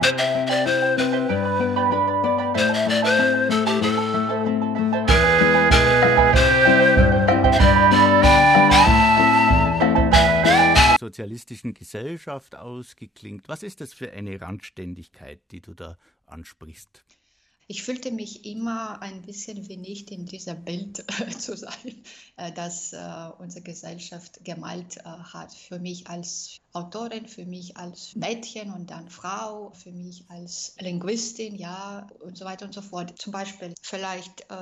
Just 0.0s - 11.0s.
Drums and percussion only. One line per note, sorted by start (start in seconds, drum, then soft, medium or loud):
5.08 bombo low medium
5.70 bombo low medium
6.03 bombo rim medium
6.17 bombo low medium
6.33 bombo low medium
6.97 bombo low medium
7.28 bombo rim medium
7.44 bombo low medium
7.60 bombo low medium
8.23 bombo low medium
8.55 bombo rim medium
8.71 bombo low medium
8.87 bombo low medium
9.50 bombo low medium
9.82 bombo rim soft
9.97 bombo low medium
10.13 bombo low medium
10.76 bombo low medium